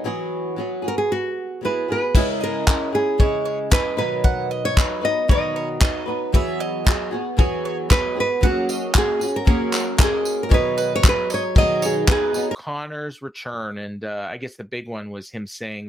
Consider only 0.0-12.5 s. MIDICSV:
0, 0, Header, 1, 5, 480
1, 0, Start_track
1, 0, Key_signature, 5, "major"
1, 0, Tempo, 523104
1, 52, Time_signature, 4, 2, 24, 8
1, 11515, End_track
2, 0, Start_track
2, 0, Title_t, "Mandolin"
2, 0, Program_c, 0, 25
2, 1975, Note_on_c, 0, 76, 93
2, 2207, Note_off_c, 0, 76, 0
2, 2207, Note_on_c, 0, 75, 75
2, 2661, Note_off_c, 0, 75, 0
2, 2935, Note_on_c, 0, 73, 74
2, 3159, Note_off_c, 0, 73, 0
2, 3170, Note_on_c, 0, 73, 64
2, 3286, Note_off_c, 0, 73, 0
2, 3407, Note_on_c, 0, 75, 74
2, 3749, Note_off_c, 0, 75, 0
2, 3891, Note_on_c, 0, 78, 93
2, 4120, Note_off_c, 0, 78, 0
2, 4138, Note_on_c, 0, 75, 73
2, 4587, Note_off_c, 0, 75, 0
2, 4857, Note_on_c, 0, 73, 79
2, 5084, Note_off_c, 0, 73, 0
2, 5102, Note_on_c, 0, 73, 65
2, 5212, Note_off_c, 0, 73, 0
2, 5340, Note_on_c, 0, 75, 78
2, 5676, Note_off_c, 0, 75, 0
2, 5823, Note_on_c, 0, 76, 101
2, 6047, Note_off_c, 0, 76, 0
2, 6059, Note_on_c, 0, 75, 80
2, 6508, Note_off_c, 0, 75, 0
2, 6780, Note_on_c, 0, 73, 67
2, 7005, Note_off_c, 0, 73, 0
2, 7022, Note_on_c, 0, 73, 66
2, 7132, Note_off_c, 0, 73, 0
2, 7255, Note_on_c, 0, 75, 83
2, 7592, Note_off_c, 0, 75, 0
2, 7737, Note_on_c, 0, 78, 102
2, 7963, Note_off_c, 0, 78, 0
2, 7978, Note_on_c, 0, 75, 77
2, 8427, Note_off_c, 0, 75, 0
2, 8693, Note_on_c, 0, 73, 76
2, 8921, Note_off_c, 0, 73, 0
2, 8933, Note_on_c, 0, 73, 67
2, 9047, Note_off_c, 0, 73, 0
2, 9174, Note_on_c, 0, 75, 80
2, 9512, Note_off_c, 0, 75, 0
2, 9649, Note_on_c, 0, 73, 84
2, 9878, Note_off_c, 0, 73, 0
2, 9888, Note_on_c, 0, 71, 77
2, 10228, Note_off_c, 0, 71, 0
2, 10371, Note_on_c, 0, 75, 74
2, 10485, Note_off_c, 0, 75, 0
2, 10849, Note_on_c, 0, 73, 78
2, 10964, Note_off_c, 0, 73, 0
2, 11083, Note_on_c, 0, 71, 86
2, 11424, Note_off_c, 0, 71, 0
2, 11515, End_track
3, 0, Start_track
3, 0, Title_t, "Nylon-string guitar"
3, 0, Program_c, 1, 24
3, 807, Note_on_c, 1, 70, 81
3, 895, Note_off_c, 1, 70, 0
3, 899, Note_on_c, 1, 68, 77
3, 1019, Note_off_c, 1, 68, 0
3, 1026, Note_on_c, 1, 66, 80
3, 1508, Note_off_c, 1, 66, 0
3, 1511, Note_on_c, 1, 64, 55
3, 1516, Note_on_c, 1, 71, 60
3, 1749, Note_off_c, 1, 71, 0
3, 1760, Note_on_c, 1, 71, 62
3, 1838, Note_off_c, 1, 64, 0
3, 2108, Note_off_c, 1, 71, 0
3, 2108, Note_on_c, 1, 70, 62
3, 2231, Note_off_c, 1, 70, 0
3, 2235, Note_on_c, 1, 70, 86
3, 2702, Note_off_c, 1, 70, 0
3, 2705, Note_on_c, 1, 68, 73
3, 3416, Note_off_c, 1, 68, 0
3, 3420, Note_on_c, 1, 71, 80
3, 3645, Note_off_c, 1, 71, 0
3, 3656, Note_on_c, 1, 71, 84
3, 4264, Note_off_c, 1, 71, 0
3, 4268, Note_on_c, 1, 73, 98
3, 4628, Note_off_c, 1, 73, 0
3, 4632, Note_on_c, 1, 75, 91
3, 4863, Note_off_c, 1, 75, 0
3, 4874, Note_on_c, 1, 75, 98
3, 5547, Note_off_c, 1, 75, 0
3, 7266, Note_on_c, 1, 71, 93
3, 7507, Note_off_c, 1, 71, 0
3, 7526, Note_on_c, 1, 71, 87
3, 7756, Note_off_c, 1, 71, 0
3, 7756, Note_on_c, 1, 66, 82
3, 8238, Note_off_c, 1, 66, 0
3, 8242, Note_on_c, 1, 68, 95
3, 8590, Note_on_c, 1, 70, 78
3, 8598, Note_off_c, 1, 68, 0
3, 9213, Note_on_c, 1, 68, 80
3, 9264, Note_off_c, 1, 70, 0
3, 9562, Note_off_c, 1, 68, 0
3, 9572, Note_on_c, 1, 70, 66
3, 9668, Note_off_c, 1, 70, 0
3, 9672, Note_on_c, 1, 71, 81
3, 10032, Note_off_c, 1, 71, 0
3, 10053, Note_on_c, 1, 73, 95
3, 10155, Note_off_c, 1, 73, 0
3, 10175, Note_on_c, 1, 71, 95
3, 10400, Note_off_c, 1, 71, 0
3, 10405, Note_on_c, 1, 73, 85
3, 10624, Note_off_c, 1, 73, 0
3, 10628, Note_on_c, 1, 75, 101
3, 10866, Note_off_c, 1, 75, 0
3, 10877, Note_on_c, 1, 68, 75
3, 11088, Note_off_c, 1, 68, 0
3, 11114, Note_on_c, 1, 68, 83
3, 11472, Note_off_c, 1, 68, 0
3, 11480, Note_on_c, 1, 70, 71
3, 11515, Note_off_c, 1, 70, 0
3, 11515, End_track
4, 0, Start_track
4, 0, Title_t, "Nylon-string guitar"
4, 0, Program_c, 2, 24
4, 36, Note_on_c, 2, 52, 68
4, 41, Note_on_c, 2, 54, 78
4, 45, Note_on_c, 2, 59, 74
4, 51, Note_on_c, 2, 66, 84
4, 52, Note_on_c, 2, 68, 84
4, 506, Note_off_c, 2, 54, 0
4, 517, Note_on_c, 2, 54, 48
4, 518, Note_off_c, 2, 59, 0
4, 523, Note_off_c, 2, 66, 0
4, 529, Note_on_c, 2, 59, 53
4, 534, Note_on_c, 2, 66, 55
4, 540, Note_off_c, 2, 68, 0
4, 544, Note_on_c, 2, 68, 54
4, 545, Note_off_c, 2, 52, 0
4, 743, Note_off_c, 2, 68, 0
4, 754, Note_on_c, 2, 68, 45
4, 761, Note_off_c, 2, 66, 0
4, 765, Note_off_c, 2, 54, 0
4, 771, Note_off_c, 2, 59, 0
4, 772, Note_on_c, 2, 66, 38
4, 782, Note_on_c, 2, 59, 32
4, 1477, Note_on_c, 2, 54, 47
4, 1480, Note_off_c, 2, 59, 0
4, 1488, Note_off_c, 2, 66, 0
4, 1491, Note_on_c, 2, 59, 49
4, 1499, Note_on_c, 2, 66, 48
4, 1505, Note_off_c, 2, 68, 0
4, 1511, Note_on_c, 2, 68, 54
4, 1718, Note_off_c, 2, 68, 0
4, 1725, Note_off_c, 2, 54, 0
4, 1729, Note_on_c, 2, 68, 41
4, 1732, Note_off_c, 2, 59, 0
4, 1734, Note_off_c, 2, 66, 0
4, 1745, Note_on_c, 2, 66, 35
4, 1763, Note_on_c, 2, 59, 36
4, 1968, Note_on_c, 2, 49, 65
4, 1971, Note_off_c, 2, 68, 0
4, 1979, Note_off_c, 2, 59, 0
4, 1979, Note_off_c, 2, 66, 0
4, 1980, Note_on_c, 2, 56, 76
4, 1983, Note_on_c, 2, 61, 78
4, 1984, Note_on_c, 2, 64, 78
4, 1990, Note_on_c, 2, 68, 81
4, 2434, Note_off_c, 2, 56, 0
4, 2443, Note_off_c, 2, 61, 0
4, 2445, Note_on_c, 2, 56, 47
4, 2451, Note_off_c, 2, 49, 0
4, 2453, Note_off_c, 2, 64, 0
4, 2454, Note_on_c, 2, 61, 48
4, 2462, Note_off_c, 2, 68, 0
4, 2464, Note_on_c, 2, 64, 51
4, 2475, Note_on_c, 2, 68, 48
4, 2673, Note_off_c, 2, 68, 0
4, 2684, Note_on_c, 2, 68, 48
4, 2689, Note_off_c, 2, 56, 0
4, 2689, Note_off_c, 2, 64, 0
4, 2694, Note_off_c, 2, 61, 0
4, 2700, Note_on_c, 2, 64, 43
4, 2712, Note_on_c, 2, 61, 38
4, 2914, Note_off_c, 2, 61, 0
4, 2917, Note_on_c, 2, 49, 67
4, 2924, Note_off_c, 2, 64, 0
4, 2925, Note_on_c, 2, 56, 65
4, 2925, Note_on_c, 2, 61, 69
4, 2929, Note_off_c, 2, 68, 0
4, 2935, Note_on_c, 2, 64, 71
4, 2941, Note_on_c, 2, 68, 69
4, 3385, Note_off_c, 2, 56, 0
4, 3395, Note_off_c, 2, 61, 0
4, 3396, Note_on_c, 2, 56, 55
4, 3405, Note_off_c, 2, 49, 0
4, 3405, Note_off_c, 2, 64, 0
4, 3406, Note_on_c, 2, 61, 53
4, 3411, Note_off_c, 2, 68, 0
4, 3416, Note_on_c, 2, 64, 60
4, 3422, Note_on_c, 2, 68, 57
4, 3638, Note_off_c, 2, 64, 0
4, 3638, Note_off_c, 2, 68, 0
4, 3641, Note_on_c, 2, 63, 59
4, 3641, Note_on_c, 2, 71, 59
4, 3644, Note_off_c, 2, 61, 0
4, 3645, Note_off_c, 2, 56, 0
4, 3648, Note_on_c, 2, 59, 59
4, 3653, Note_on_c, 2, 54, 58
4, 3658, Note_on_c, 2, 47, 52
4, 3658, Note_on_c, 2, 51, 48
4, 4359, Note_off_c, 2, 54, 0
4, 4363, Note_on_c, 2, 54, 47
4, 4368, Note_off_c, 2, 59, 0
4, 4368, Note_off_c, 2, 63, 0
4, 4372, Note_on_c, 2, 59, 51
4, 4376, Note_off_c, 2, 47, 0
4, 4376, Note_off_c, 2, 51, 0
4, 4382, Note_off_c, 2, 71, 0
4, 4383, Note_on_c, 2, 63, 59
4, 4386, Note_on_c, 2, 71, 57
4, 4587, Note_off_c, 2, 71, 0
4, 4598, Note_on_c, 2, 71, 52
4, 4599, Note_off_c, 2, 63, 0
4, 4608, Note_off_c, 2, 54, 0
4, 4610, Note_off_c, 2, 59, 0
4, 4610, Note_on_c, 2, 63, 46
4, 4621, Note_on_c, 2, 59, 43
4, 4630, Note_on_c, 2, 54, 39
4, 4837, Note_off_c, 2, 54, 0
4, 4845, Note_off_c, 2, 59, 0
4, 4845, Note_on_c, 2, 47, 69
4, 4846, Note_off_c, 2, 63, 0
4, 4846, Note_off_c, 2, 71, 0
4, 4848, Note_on_c, 2, 54, 75
4, 4849, Note_on_c, 2, 51, 71
4, 4856, Note_on_c, 2, 59, 74
4, 4857, Note_on_c, 2, 63, 65
4, 4861, Note_on_c, 2, 71, 74
4, 5317, Note_off_c, 2, 54, 0
4, 5321, Note_on_c, 2, 54, 60
4, 5325, Note_off_c, 2, 63, 0
4, 5327, Note_off_c, 2, 59, 0
4, 5329, Note_off_c, 2, 47, 0
4, 5331, Note_off_c, 2, 51, 0
4, 5331, Note_on_c, 2, 59, 50
4, 5336, Note_on_c, 2, 63, 56
4, 5342, Note_off_c, 2, 71, 0
4, 5346, Note_on_c, 2, 71, 58
4, 5548, Note_off_c, 2, 71, 0
4, 5559, Note_on_c, 2, 71, 51
4, 5560, Note_off_c, 2, 63, 0
4, 5567, Note_off_c, 2, 54, 0
4, 5567, Note_off_c, 2, 59, 0
4, 5571, Note_on_c, 2, 63, 47
4, 5578, Note_on_c, 2, 59, 49
4, 5586, Note_on_c, 2, 54, 40
4, 5797, Note_off_c, 2, 54, 0
4, 5801, Note_off_c, 2, 59, 0
4, 5803, Note_on_c, 2, 52, 82
4, 5807, Note_off_c, 2, 71, 0
4, 5808, Note_on_c, 2, 54, 82
4, 5812, Note_off_c, 2, 63, 0
4, 5812, Note_on_c, 2, 59, 96
4, 5816, Note_on_c, 2, 66, 86
4, 5818, Note_on_c, 2, 68, 84
4, 6277, Note_off_c, 2, 54, 0
4, 6281, Note_on_c, 2, 54, 66
4, 6284, Note_off_c, 2, 59, 0
4, 6288, Note_off_c, 2, 52, 0
4, 6295, Note_on_c, 2, 59, 62
4, 6304, Note_off_c, 2, 66, 0
4, 6308, Note_on_c, 2, 66, 64
4, 6309, Note_off_c, 2, 68, 0
4, 6313, Note_on_c, 2, 68, 71
4, 6514, Note_off_c, 2, 68, 0
4, 6525, Note_on_c, 2, 68, 60
4, 6526, Note_off_c, 2, 66, 0
4, 6527, Note_off_c, 2, 54, 0
4, 6534, Note_off_c, 2, 59, 0
4, 6537, Note_on_c, 2, 66, 54
4, 6552, Note_on_c, 2, 59, 45
4, 6760, Note_off_c, 2, 59, 0
4, 6760, Note_on_c, 2, 52, 80
4, 6766, Note_off_c, 2, 68, 0
4, 6767, Note_off_c, 2, 66, 0
4, 6768, Note_on_c, 2, 54, 81
4, 6771, Note_on_c, 2, 59, 91
4, 6777, Note_on_c, 2, 68, 101
4, 6778, Note_on_c, 2, 66, 76
4, 7237, Note_off_c, 2, 54, 0
4, 7240, Note_on_c, 2, 54, 54
4, 7241, Note_off_c, 2, 59, 0
4, 7247, Note_off_c, 2, 52, 0
4, 7252, Note_on_c, 2, 59, 62
4, 7260, Note_off_c, 2, 66, 0
4, 7263, Note_off_c, 2, 68, 0
4, 7264, Note_on_c, 2, 66, 60
4, 7267, Note_on_c, 2, 68, 60
4, 7468, Note_off_c, 2, 68, 0
4, 7479, Note_on_c, 2, 68, 47
4, 7480, Note_off_c, 2, 66, 0
4, 7487, Note_off_c, 2, 54, 0
4, 7491, Note_on_c, 2, 66, 43
4, 7493, Note_off_c, 2, 59, 0
4, 7507, Note_on_c, 2, 59, 37
4, 7715, Note_on_c, 2, 54, 77
4, 7723, Note_off_c, 2, 59, 0
4, 7724, Note_off_c, 2, 68, 0
4, 7726, Note_off_c, 2, 66, 0
4, 7726, Note_on_c, 2, 58, 76
4, 7727, Note_on_c, 2, 61, 84
4, 7735, Note_on_c, 2, 68, 80
4, 7737, Note_on_c, 2, 66, 90
4, 8185, Note_off_c, 2, 58, 0
4, 8196, Note_off_c, 2, 61, 0
4, 8196, Note_on_c, 2, 58, 54
4, 8207, Note_on_c, 2, 61, 54
4, 8211, Note_off_c, 2, 66, 0
4, 8215, Note_on_c, 2, 66, 64
4, 8220, Note_off_c, 2, 68, 0
4, 8223, Note_on_c, 2, 68, 67
4, 8251, Note_off_c, 2, 54, 0
4, 8426, Note_off_c, 2, 68, 0
4, 8437, Note_on_c, 2, 68, 48
4, 8444, Note_off_c, 2, 58, 0
4, 8444, Note_off_c, 2, 66, 0
4, 8450, Note_off_c, 2, 61, 0
4, 8455, Note_on_c, 2, 66, 43
4, 8464, Note_on_c, 2, 61, 44
4, 8670, Note_on_c, 2, 54, 68
4, 8673, Note_off_c, 2, 61, 0
4, 8674, Note_off_c, 2, 66, 0
4, 8678, Note_on_c, 2, 58, 81
4, 8681, Note_off_c, 2, 68, 0
4, 8684, Note_on_c, 2, 61, 81
4, 8685, Note_on_c, 2, 66, 75
4, 8692, Note_on_c, 2, 68, 81
4, 9135, Note_off_c, 2, 58, 0
4, 9146, Note_on_c, 2, 58, 61
4, 9148, Note_off_c, 2, 61, 0
4, 9159, Note_on_c, 2, 61, 69
4, 9164, Note_off_c, 2, 66, 0
4, 9167, Note_on_c, 2, 66, 60
4, 9169, Note_off_c, 2, 68, 0
4, 9173, Note_on_c, 2, 68, 74
4, 9201, Note_off_c, 2, 54, 0
4, 9626, Note_on_c, 2, 47, 79
4, 9632, Note_off_c, 2, 58, 0
4, 9633, Note_on_c, 2, 51, 84
4, 9635, Note_on_c, 2, 54, 78
4, 9636, Note_off_c, 2, 61, 0
4, 9639, Note_on_c, 2, 59, 85
4, 9643, Note_off_c, 2, 68, 0
4, 9645, Note_off_c, 2, 66, 0
4, 9646, Note_on_c, 2, 68, 89
4, 9648, Note_on_c, 2, 63, 88
4, 10100, Note_off_c, 2, 54, 0
4, 10111, Note_on_c, 2, 54, 58
4, 10117, Note_off_c, 2, 59, 0
4, 10119, Note_off_c, 2, 47, 0
4, 10121, Note_on_c, 2, 59, 54
4, 10122, Note_off_c, 2, 51, 0
4, 10122, Note_off_c, 2, 63, 0
4, 10133, Note_on_c, 2, 63, 55
4, 10137, Note_off_c, 2, 68, 0
4, 10141, Note_on_c, 2, 68, 63
4, 10599, Note_on_c, 2, 47, 78
4, 10601, Note_off_c, 2, 54, 0
4, 10607, Note_off_c, 2, 59, 0
4, 10608, Note_on_c, 2, 51, 79
4, 10609, Note_off_c, 2, 63, 0
4, 10610, Note_on_c, 2, 59, 77
4, 10613, Note_on_c, 2, 54, 87
4, 10620, Note_off_c, 2, 68, 0
4, 10620, Note_on_c, 2, 63, 76
4, 10624, Note_on_c, 2, 68, 78
4, 11061, Note_off_c, 2, 54, 0
4, 11072, Note_on_c, 2, 54, 58
4, 11079, Note_off_c, 2, 59, 0
4, 11082, Note_on_c, 2, 59, 66
4, 11084, Note_off_c, 2, 47, 0
4, 11084, Note_off_c, 2, 63, 0
4, 11089, Note_off_c, 2, 51, 0
4, 11095, Note_on_c, 2, 63, 64
4, 11099, Note_off_c, 2, 68, 0
4, 11104, Note_on_c, 2, 68, 63
4, 11303, Note_off_c, 2, 68, 0
4, 11314, Note_off_c, 2, 63, 0
4, 11314, Note_on_c, 2, 68, 56
4, 11321, Note_off_c, 2, 54, 0
4, 11325, Note_on_c, 2, 63, 46
4, 11326, Note_off_c, 2, 59, 0
4, 11336, Note_on_c, 2, 59, 53
4, 11342, Note_on_c, 2, 54, 47
4, 11515, Note_off_c, 2, 54, 0
4, 11515, Note_off_c, 2, 59, 0
4, 11515, Note_off_c, 2, 63, 0
4, 11515, Note_off_c, 2, 68, 0
4, 11515, End_track
5, 0, Start_track
5, 0, Title_t, "Drums"
5, 1970, Note_on_c, 9, 36, 94
5, 1971, Note_on_c, 9, 49, 81
5, 2062, Note_off_c, 9, 36, 0
5, 2063, Note_off_c, 9, 49, 0
5, 2454, Note_on_c, 9, 36, 92
5, 2460, Note_on_c, 9, 39, 92
5, 2546, Note_off_c, 9, 36, 0
5, 2551, Note_off_c, 9, 39, 0
5, 2934, Note_on_c, 9, 36, 95
5, 3026, Note_off_c, 9, 36, 0
5, 3413, Note_on_c, 9, 36, 109
5, 3420, Note_on_c, 9, 39, 102
5, 3505, Note_off_c, 9, 36, 0
5, 3512, Note_off_c, 9, 39, 0
5, 3894, Note_on_c, 9, 36, 98
5, 3986, Note_off_c, 9, 36, 0
5, 4378, Note_on_c, 9, 36, 100
5, 4385, Note_on_c, 9, 39, 105
5, 4470, Note_off_c, 9, 36, 0
5, 4477, Note_off_c, 9, 39, 0
5, 4857, Note_on_c, 9, 36, 99
5, 4949, Note_off_c, 9, 36, 0
5, 5335, Note_on_c, 9, 36, 117
5, 5337, Note_on_c, 9, 39, 104
5, 5427, Note_off_c, 9, 36, 0
5, 5429, Note_off_c, 9, 39, 0
5, 5818, Note_on_c, 9, 36, 98
5, 5909, Note_off_c, 9, 36, 0
5, 6302, Note_on_c, 9, 36, 99
5, 6310, Note_on_c, 9, 39, 105
5, 6394, Note_off_c, 9, 36, 0
5, 6401, Note_off_c, 9, 39, 0
5, 6779, Note_on_c, 9, 36, 99
5, 6871, Note_off_c, 9, 36, 0
5, 7256, Note_on_c, 9, 36, 109
5, 7258, Note_on_c, 9, 39, 101
5, 7348, Note_off_c, 9, 36, 0
5, 7350, Note_off_c, 9, 39, 0
5, 7736, Note_on_c, 9, 36, 94
5, 7827, Note_off_c, 9, 36, 0
5, 7973, Note_on_c, 9, 54, 61
5, 8065, Note_off_c, 9, 54, 0
5, 8211, Note_on_c, 9, 39, 114
5, 8214, Note_on_c, 9, 36, 103
5, 8303, Note_off_c, 9, 39, 0
5, 8305, Note_off_c, 9, 36, 0
5, 8453, Note_on_c, 9, 54, 59
5, 8545, Note_off_c, 9, 54, 0
5, 8693, Note_on_c, 9, 36, 106
5, 8784, Note_off_c, 9, 36, 0
5, 8927, Note_on_c, 9, 54, 57
5, 8931, Note_on_c, 9, 39, 88
5, 9018, Note_off_c, 9, 54, 0
5, 9023, Note_off_c, 9, 39, 0
5, 9168, Note_on_c, 9, 36, 113
5, 9172, Note_on_c, 9, 39, 117
5, 9260, Note_off_c, 9, 36, 0
5, 9264, Note_off_c, 9, 39, 0
5, 9409, Note_on_c, 9, 54, 59
5, 9500, Note_off_c, 9, 54, 0
5, 9648, Note_on_c, 9, 36, 105
5, 9739, Note_off_c, 9, 36, 0
5, 9891, Note_on_c, 9, 54, 54
5, 9982, Note_off_c, 9, 54, 0
5, 10130, Note_on_c, 9, 36, 102
5, 10133, Note_on_c, 9, 39, 118
5, 10222, Note_off_c, 9, 36, 0
5, 10225, Note_off_c, 9, 39, 0
5, 10369, Note_on_c, 9, 54, 60
5, 10460, Note_off_c, 9, 54, 0
5, 10608, Note_on_c, 9, 36, 110
5, 10699, Note_off_c, 9, 36, 0
5, 10848, Note_on_c, 9, 54, 65
5, 10939, Note_off_c, 9, 54, 0
5, 11085, Note_on_c, 9, 36, 117
5, 11090, Note_on_c, 9, 39, 115
5, 11177, Note_off_c, 9, 36, 0
5, 11182, Note_off_c, 9, 39, 0
5, 11324, Note_on_c, 9, 54, 61
5, 11416, Note_off_c, 9, 54, 0
5, 11515, End_track
0, 0, End_of_file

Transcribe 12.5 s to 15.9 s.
Conor's return, and uh, I guess the big one was him saying